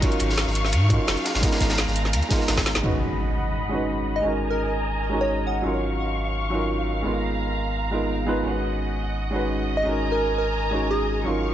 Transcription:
0.01 felt piano F#3 C#4 D#4 F4, string section F5 C#6, kick, closed hi-hat, ride
0.05 felt piano A#4
0.12 closed hi-hat
0.20 sub bass G#1, closed hi-hat, ride
0.30 snare
0.37 snare, closed hi-hat, ride
0.47 sub bass G#1, snare
0.55 closed hi-hat, ride
0.65 snare
0.72 sub bass G#2, closed hi-hat, ride
0.88 felt piano F#3 C#4 D#4 F4, kick, closed hi-hat, ride
0.93 felt piano A#4
1.08 sub bass F#1, snare, closed hi-hat, ride
1.17 closed hi-hat
1.25 snare, closed hi-hat, ride
1.35 sub bass G#1, snare, ride
1.41 felt piano G#3 B3 D#4 F4, string section A#5, kick, snare, closed hi-hat, ride
1.45 felt piano A#4
1.52 snare, closed hi-hat, ride
1.60 sub bass G#1, kick, snare, closed hi-hat, ride
1.70 snare, closed hi-hat, ride
1.78 snare, closed hi-hat, ride
1.87 sub bass G#1, snare
1.96 closed hi-hat
2.05 snare
2.13 sub bass D#2, closed hi-hat, ride
2.22 closed hi-hat
2.28 felt piano G#3 B3 D#4 F4, kick, snare, closed hi-hat, ride
2.33 felt piano A#4
2.41 snare
2.48 sub bass G#1, snare, closed hi-hat, ride
2.57 kick, snare, closed hi-hat, ride
2.66 snare, closed hi-hat
2.75 sub bass G#1, snare, ride
2.81 sub bass G#1, felt piano G#3 C#4 D#4 F#4, string section D#5 F#5 B5, impact
2.86 felt piano B4
3.69 felt piano G#3 C#4 D#4 F#4
3.74 felt piano B4
4.16 digital synth lead D#5
4.21 sub bass G#1, felt piano G#3 C#4 D#4 F#4, string section D#5 G#5 A#5
4.26 felt piano A#4
4.50 digital synth lead A#4
5.09 felt piano G#3 C#4 D#4 F#4
5.14 felt piano A#4
5.21 digital synth lead C#5
5.47 digital synth lead F#5
5.62 sub bass G#1, felt piano F#3 C#4 D#4 F4, string section F5 C#6
5.67 felt piano A#4
6.50 felt piano F#3 C#4 D#4 F4
6.54 felt piano A#4
7.02 sub bass G#1, felt piano G#3 B3 D#4 F4, string section A#5
7.07 felt piano A#4
7.91 felt piano G#3 B3 D#4 F4 A#4
8.26 felt piano G#3 B3 D#4 F4 B4
8.43 sub bass G#1, felt piano G#3 C#4 D#4 F#4, string section D#5 F#5
8.48 felt piano B4
9.30 felt piano G#3 C#4 D#4 F#4
9.35 felt piano B4
9.77 digital synth lead D#5
9.83 sub bass G#1, felt piano G#3 C#4 D#4 F#4, string section G#5 A#5
9.88 felt piano A#4
10.12 digital synth lead A#4
10.38 digital synth lead A#4
10.71 felt piano G#3 C#4 D#4 F#4
10.75 felt piano A#4
10.91 digital synth lead G#4
11.23 sub bass G#1, felt piano F#3 C#4 D#4 F4, string section F5 C#6
11.28 felt piano A#4

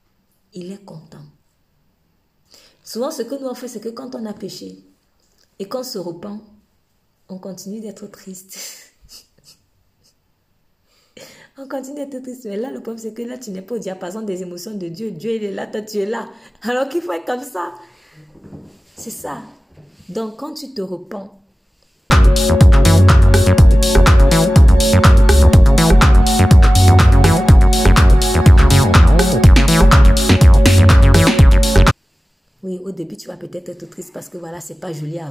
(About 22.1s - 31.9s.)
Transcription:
Already playing: analog synth pad A3 F#4 C#5, ambient pad F#4 C#5 G#5
22.12 acid bass F#2, kick, clap, closed hi-hat
22.24 sub bass F#1, acid bass F#3, closed hi-hat
22.36 open hi-hat
22.42 ambient pad A5
22.49 acid bass E2, closed hi-hat
22.61 acid bass F#2, kick, closed hi-hat
22.73 acid bass C#3, clap, closed hi-hat
22.85 sub bass F#2, acid bass E3, open hi-hat
22.98 acid bass A3, closed hi-hat
23.09 acid bass C#3, kick, clap, closed hi-hat
23.22 acid bass F#2, closed hi-hat
23.34 cross-stick, open hi-hat
23.46 acid bass F#2, closed hi-hat
23.58 sub bass F#1, acid bass F#2, kick, closed hi-hat
23.71 acid bass F#3, closed hi-hat
23.83 open hi-hat
23.95 sub bass F#1, acid bass E2, cross-stick, closed hi-hat
24.07 acid bass F#2, kick, clap, closed hi-hat
24.20 sub bass F#1, acid bass C#3, closed hi-hat
24.31 acid bass E3, open hi-hat
24.44 acid bass A3, closed hi-hat
24.56 acid bass C#3, kick, closed hi-hat
24.68 sub bass C#2, acid bass F#2, closed hi-hat
24.80 open hi-hat
24.93 acid bass F#2, closed hi-hat
25.04 acid bass F#2, kick, clap, closed hi-hat
25.17 acid bass F#3, closed hi-hat
25.29 sub bass C#2, cross-stick, open hi-hat
25.41 acid bass E2, closed hi-hat
25.53 sub bass F#1, acid bass F#2, analog synth pad F#5, kick, closed hi-hat
25.66 acid bass C#3, closed hi-hat
25.78 acid bass E3, open hi-hat
25.90 sub bass F#1, acid bass A3, cross-stick
26.02 acid bass C#3, kick, clap, closed hi-hat
26.15 sub bass F#1, acid bass F#2, closed hi-hat
26.27 open hi-hat
26.32 ambient pad G#5
26.39 acid bass F#2, closed hi-hat
26.51 acid bass F#2, kick, closed hi-hat
26.63 acid bass F#3, clap, closed hi-hat
26.75 sub bass F#2, open hi-hat
26.88 acid bass E2, closed hi-hat
27.00 acid bass F#2, kick, clap, closed hi-hat
27.12 acid bass C#3, closed hi-hat
27.24 acid bass E3, cross-stick, open hi-hat
27.37 acid bass A3, closed hi-hat
27.48 sub bass F#1, acid bass C#3, kick, closed hi-hat
27.61 acid bass F#2, closed hi-hat
27.73 open hi-hat
27.85 sub bass F#1, acid bass F#2, cross-stick, closed hi-hat
27.97 acid bass F#2, kick, clap, closed hi-hat
28.10 sub bass F#1, acid bass F#3, closed hi-hat
28.22 open hi-hat
28.34 acid bass E2, closed hi-hat
28.46 acid bass F#2, kick, closed hi-hat
28.58 sub bass C#2, acid bass C#3, clap, closed hi-hat
28.70 sub bass F#2, acid bass C#3, open hi-hat
28.83 acid bass E2, closed hi-hat
28.95 acid bass E2, kick, clap, closed hi-hat
29.07 acid bass F#3, closed hi-hat
29.19 cross-stick, open hi-hat
29.32 acid bass F#2, closed hi-hat
29.44 sub bass F#1, acid bass F#2, analog synth pad C#5, kick, closed hi-hat
29.56 acid bass C#3, snare, closed hi-hat
29.68 acid bass E3, open hi-hat
29.80 sub bass F#1, acid bass A3, cross-stick, closed hi-hat
29.92 acid bass C#3, kick, clap, closed hi-hat
30.05 sub bass F#1, acid bass F#2, closed hi-hat
30.17 open hi-hat
30.23 ambient pad A5
30.29 acid bass F#2, snare
30.41 acid bass F#2, kick, closed hi-hat
30.54 acid bass F#3, closed hi-hat
30.66 sub bass F#2, snare, open hi-hat
30.78 acid bass E2, closed hi-hat
30.90 acid bass F#2, kick, clap, closed hi-hat
31.02 acid bass C#3, closed hi-hat
31.14 acid bass E3, cross-stick, open hi-hat
31.27 acid bass A3, snare
31.39 sub bass F#1, acid bass C#3, kick, closed hi-hat
31.51 acid bass F#2, closed hi-hat
31.63 open hi-hat
31.76 sub bass F#1, acid bass F#2, cross-stick
31.87 acid bass F#2, kick, clap, closed hi-hat

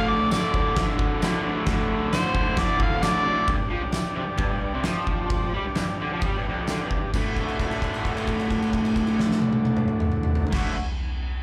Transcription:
Already playing: overdriven electric guitar D2 A2 D3, harmonica F5
0.08 transistor combo organ F#4 A4 D5, harmonica D5
0.31 overdriven electric guitar D2 A2, transistor combo organ F#4 A4 D5, harmonica D5, snare, tambourine, crash
0.35 overdriven electric guitar D3
0.53 overdriven electric guitar D2 A2 D3, transistor combo organ F#4 A4 D5, kick
0.75 overdriven electric guitar D2 A2 D3, transistor combo organ F#4 A4 D5, kick, snare, crash
0.96 transistor combo organ F#4 A4 D5, kick
1.18 overdriven electric guitar D2 A2, transistor combo organ F#4 A4 D5, tambourine
1.22 overdriven electric guitar D3, snare, crash
1.43 overdriven electric guitar D2 A2 D3, transistor combo organ F#4 A4 D5
1.66 overdriven electric guitar D2 A2 D3, transistor combo organ F#4 A4 D5, kick, snare, crash
1.90 transistor combo organ F#4 A4 D5
2.13 overdriven electric guitar D2 A2 D3, transistor combo organ F#4 A4 D5, harmonica C5, snare, tambourine, crash
2.34 overdriven electric guitar D2 A2 D3, transistor combo organ F#4 A4 D5, kick
2.57 overdriven electric guitar D2 A2 D3, transistor combo organ F#4 A4 D5, harmonica D5, kick, snare, crash
2.79 transistor combo organ F#4 A4 D5, harmonica F5, kick
3.02 overdriven electric guitar D2 A2 D3, transistor combo organ F#4 A4 E5, harmonica D5, snare, tambourine, crash
3.22 overdriven electric guitar D2, transistor combo organ F#4 A4 D5
3.26 overdriven electric guitar A2 D3
3.46 overdriven electric guitar G2, transistor combo organ D4 G4 D5, kick, crash
3.60 overdriven electric guitar G2
3.70 overdriven electric guitar F3, transistor combo organ D4 G4 D5
3.82 overdriven electric guitar G2
3.92 transistor combo organ D4 G4 D5, snare, tambourine, crash
4.16 overdriven electric guitar C3, transistor combo organ D4 G4 D5
4.26 overdriven electric guitar G2
4.37 overdriven electric guitar G2, transistor combo organ D4 G4 D5, kick, crash
4.64 transistor combo organ D4 G4 D5
4.74 overdriven electric guitar C3
4.83 overdriven electric guitar F3, transistor combo organ G4, snare, tambourine, crash
4.88 transistor combo organ D4 D5
5.07 transistor combo organ D4 G4, kick
5.12 transistor combo organ D5
5.30 transistor combo organ D4 G4 D5, kick, crash
5.54 overdriven electric guitar G3, transistor combo organ D4 G4 D5
5.65 overdriven electric guitar G2
5.75 overdriven electric guitar G2, transistor combo organ D4 G4 D5, snare, tambourine, crash
5.89 overdriven electric guitar G2
5.99 overdriven electric guitar D3, transistor combo organ D4 G4 D5
6.13 overdriven electric guitar F3
6.21 overdriven electric guitar G3, transistor combo organ D4 G4 D5, kick, crash
6.37 overdriven electric guitar G2
6.47 overdriven electric guitar F2, transistor combo organ D4 G4 D5
6.67 overdriven electric guitar D3, transistor combo organ D4 G4 D5, snare, tambourine, crash
6.81 overdriven electric guitar G2
6.89 transistor combo organ D4 G4 D5, kick
7.14 overdriven electric guitar D2 A2 D3 A3, transistor combo organ F#4 A4 D5, kick, crash, tambourine
7.18 overdriven electric guitar F#4
7.36 kick, crash
7.48 crash
7.60 kick, crash
7.71 crash
7.82 kick, crash
7.94 crash
8.05 kick, crash
8.17 crash
8.27 kick, crash
8.40 crash
8.51 kick, crash
8.62 crash
8.73 kick, crash
8.85 crash
8.96 kick, crash
9.07 crash
9.19 snare
9.31 snare
9.42 high tom
9.53 high tom
9.65 high tom
9.77 mid tom
9.88 mid tom
10.00 mid tom
10.12 mid tom
10.23 mid tom
10.35 floor tom
10.47 floor tom
10.51 overdriven electric guitar D2 A2 D3 A3, transistor combo organ F#4 A4 D5, kick, snare, crash
10.56 overdriven electric guitar F#4

